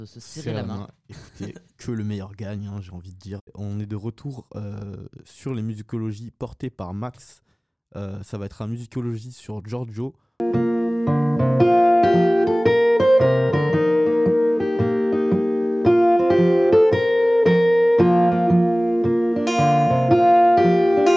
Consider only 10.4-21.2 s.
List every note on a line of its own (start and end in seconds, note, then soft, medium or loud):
10.40 10.54 A#3 soft
10.40 10.87 F4 medium
10.53 11.03 C3 medium
10.53 14.04 A#3 soft
11.07 11.39 D3 medium
11.39 11.60 C3 medium
11.60 12.09 A#2 medium
11.60 12.56 F4 medium
12.03 12.46 G4 medium
12.13 12.62 F3 medium
12.47 12.65 A4 medium
12.65 13.15 A#2 medium
12.65 12.99 A#4 medium
13.00 13.20 C5 medium
13.20 13.52 C3 medium
13.20 13.52 A#4 medium
13.53 13.72 D3 medium
13.53 14.59 A#4 medium
13.73 14.22 D#3 medium
13.73 15.11 D#4 medium
14.06 14.79 A#3 soft
14.26 14.75 G3 medium
14.60 15.86 G4 soft
14.79 15.28 A#2 medium
14.79 16.19 A#3 soft
15.12 15.83 D#4 soft
15.31 15.81 G3 medium
15.85 16.34 A#2 medium
15.85 16.82 F4 medium
16.19 17.99 C4 soft
16.30 16.72 G4 medium
16.38 16.87 F3 medium
16.72 16.92 A4 medium
16.91 17.40 A#2 medium
16.91 17.44 A#4 loud
17.45 17.94 F3 medium
17.45 17.98 A#4 medium
17.98 18.47 C3 medium
17.98 18.49 F3 medium
17.98 18.31 A#3 medium
17.98 19.36 F4 medium
18.32 19.05 A#3 soft
18.50 18.99 F3 medium
19.04 19.53 C3 medium
19.04 21.16 A#3 soft
19.36 19.47 D4 soft
19.47 20.10 F4 soft
19.58 19.90 D3 medium
19.90 20.10 C3 medium
20.10 20.59 A#2 medium
20.10 20.96 F4 medium
20.57 21.16 G4 medium
20.64 21.13 F3 medium
20.97 21.06 D4 soft
21.06 21.16 F4 soft